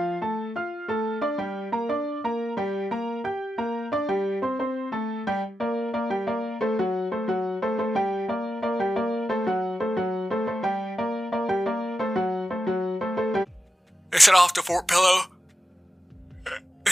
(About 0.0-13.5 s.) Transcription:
\new Staff \with { instrumentName = "Upright piano" } { \time 4/4 \key g \minor \tempo 4 = 178 <f f' f''>8 <a a' a''>4 <f' f'' f'''>4 <a a' a''>4 <d' d'' d'''>8 | <g g' g''>4 <bes bes' bes''>8 <d' d'' d'''>4 <bes bes' bes''>4 <g g' g''>8~ | <g g' g''>8 <bes bes' bes''>4 <g' g'' g'''>4 <bes bes' bes''>4 <d' d'' d'''>8 | <g g' g''>4 <c' c'' c'''>8 <c' c'' c'''>4 <a a' a''>4 <g g' g''>8 |
r8 <bes bes' d''>4 <bes bes' d''>8 <g g' g''>8 <bes bes' d''>4 <a a' c''>8 | <fis fis' fis''>4 <a a' c''>8 <fis fis' fis''>4 <a a' c''>8 <a a' c''>8 <g g' g''>8~ | <g g' g''>8 <bes bes' d''>4 <bes bes' d''>8 <g g' g''>8 <bes bes' d''>4 <a a' c''>8 | <fis fis' fis''>4 <a a' c''>8 <fis fis' fis''>4 <a a' c''>8 <a a' c''>8 <g g' g''>8~ |
<g g' g''>8 <bes bes' d''>4 <bes bes' d''>8 <g g' g''>8 <bes bes' d''>4 <a a' c''>8 | <fis fis' fis''>4 <a a' c''>8 <fis fis' fis''>4 <a a' c''>8 <a a' c''>8 <g g' g''>8 | }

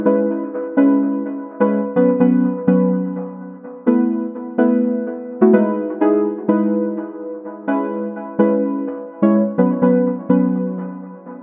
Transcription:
\new Staff \with { instrumentName = "Synth stab" } { \time 4/4 \key cis \minor \tempo 4 = 126 <gis cis' e' b'>8. r8. <gis cis' e' b'>4 r8. <gis cis' e' b'>8 r16 | <fis b cis' b'>16 r16 <fis b cis' b'>8 r8 <fis b cis' b'>4 r4. | <a b e' b'>8. r8. <a b e' b'>4 r8. <a b e' fis'>16 <gis dis' e' b'>8~ | <gis dis' e' b'>16 r16 <gis dis' e' gis'>8 r8 <gis dis' e' b'>4 r4. |
<gis cis' e' b'>8. r8. <gis cis' e' b'>4 r8. <gis cis' e' cis''>8 r16 | <fis b cis' b'>16 r16 <fis b cis' b'>8 r8 <fis b cis' b'>4 r4. | }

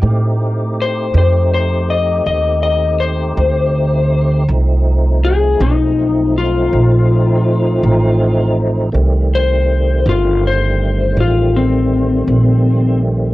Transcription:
<<
  \new Staff \with { instrumentName = "Electric slide guitar" } { \time 12/8 \key f \mixolydian \tempo 4. = 54 r4 c''8 c''8 c''8 ees''8 ees''8 ees''8 c''2 | r4 aes'8 ees'4 f'2. r8 | r8 c''4 f'8 c''4 f'8 c'2 r8 | }
  \new Staff \with { instrumentName = "Tonewheel organ" } { \time 12/8 \key f \mixolydian <a c' ees' g'>1. | <f a c' ees'>1. | <ees g a c'>1. | }
  \new Staff \with { instrumentName = "Upright bass" } { \clef bass \time 12/8 \key f \mixolydian a,4. f,4. ees,4. d,4. | c,4. b,,4. bes,,4. a,,4. | c,4. g,,4. a,,4. bes,,4. | }
>>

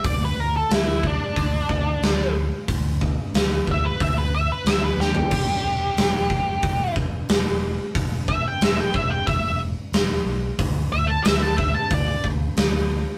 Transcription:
<<
  \new Staff \with { instrumentName = "Lead electric guitar" } { \time 4/4 \key e \minor \tempo 4 = 91 d''16 b'16 ais'16 a'16 e'8 d'2 r8 | r4. e''16 b'16 e''16 b'16 e''16 b'16 e''16 b'16 g'8~ | g'2~ g'8 r4. | r8 e''16 g''16 e''16 g''16 e''16 g''16 e''8 r4. |
r8 e''16 a''16 e''16 a''16 e''16 a''16 d''8 r4. | }
  \new Staff \with { instrumentName = "Picked electric bass" } { \clef bass \time 4/4 \key e \minor d,8 d,8 d,4 d,8 d,8 d,4 | d,4 d,8 d,8 d,4 d,8 dis,8 | e,,8 e,,8 e,,4 e,,8 e,,8 e,,4 | e,,4 e,,8 e,,8 e,,4 e,,8 b,,8 |
d,8 d,8 d,4 d,8 d,8 d,4 | }
  \new DrumStaff \with { instrumentName = "Drums" } \drummode { \time 4/4 <hho bd>4 <hho sn>8 bd8 <hho bd>8 bd8 <hho sn>4 | <hho bd>8 bd8 <hho sn>8 bd8 <hho bd>4 <hho sn>8 sn16 tomfh16 | <cymc hho bd>4 <hho sn>8 bd8 <hho bd>8 bd8 <hho sn>4 | <hho bd>8 bd8 <hho sn>8 bd8 <hho bd>4 <hho sn>4 |
<hho bd>4 <hho sn>8 bd8 <hho bd>8 bd8 <hho sn>4 | }
>>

